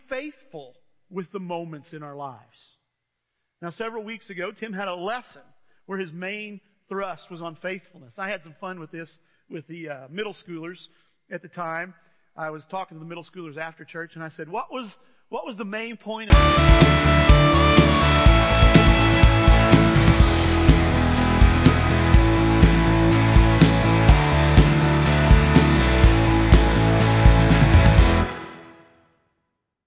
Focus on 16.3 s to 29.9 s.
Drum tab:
CC |----------------|----------------|x---------------|----------------|
RD |b---b---b---b---|b---b---b---b---|----------------|----------------|
HH |----------------|----------------|----x---x---x---|x---x---x---x---|
SD |--o-o--o----o---|----o--o----o---|----ooo----oo---|----oo------o---|
T1 |----------------|--------------o-|----------------|----------------|
T2 |----------------|----------------|----------------|----------------|
FT |----------------|---------------o|----------------|----------------|
BD |o--o----o-------|o--o-o--o-o-----|o---o-----o-----|o---o-----o-----|

CC |----------------|----------------|x---------------|
RD |----------------|----------------|----------------|
HH |x---x---x---x---|x---x---x-------|----------------|
SD |----oo-----oo---|----oo-----oo---|----------------|
T1 |----------------|-------------o--|----------------|
T2 |----------------|--------------o-|----------------|
FT |----------------|---------------o|----------------|
BD |o---o-----o-----|o---o-----o-----|o---------------|